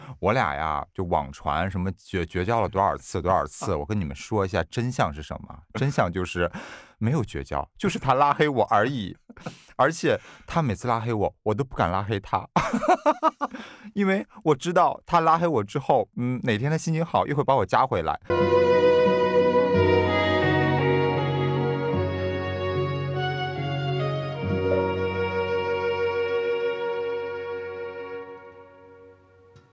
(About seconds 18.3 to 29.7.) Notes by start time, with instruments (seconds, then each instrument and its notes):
Already playing: felt piano F#2 D#4, string section B3 B4 D#5, cello F4, violin B4
18.40 felt piano F#3
18.73 cello D#4, felt piano F#4, vibraphone B4
18.90 vibraphone B5
19.05 felt piano F#3, vibraphone D#5
19.24 vibraphone B4
19.38 cello B3, felt piano F#4, vibraphone B5
19.57 cello C#4, vibraphone D#5
19.72 felt piano F#2, string section A#3 G#4 C#5, cello D#4, vibraphone F#4, violin A#4
19.91 vibraphone F#5
20.08 felt piano C#4, violin G#4, vibraphone C#5
20.25 vibraphone F#4
20.42 felt piano C#3, violin F#4
20.78 cello C#4, vibraphone F#4, felt piano G#4, violin A#4
20.98 vibraphone F#5
21.14 felt piano C#3, violin G#4, vibraphone A#4
21.34 vibraphone F#4
21.53 felt piano G#4, violin A#4, vibraphone F#5
21.74 vibraphone A#4
21.93 felt piano F#2, string section C#4, cello F#4, vibraphone F#4
21.97 violin C#5
22.14 vibraphone G#5
22.34 felt piano C#4, vibraphone F#5
22.53 vibraphone F#4
22.75 felt piano C#3
23.15 vibraphone F#4, felt piano G#4, violin F#5
23.35 vibraphone G#5
23.56 felt piano C#3, vibraphone C#5, violin F5
23.78 vibraphone F#4
24.00 felt piano G#4, violin D#5, vibraphone G#5
24.23 vibraphone C#5
24.42 felt piano F#2, string section C#4 A#4 C#5, cello F#4, violin A#4
24.50 felt piano F#3
24.57 felt piano C#4
24.64 felt piano A#4
24.71 felt piano C#5
24.78 felt piano A#5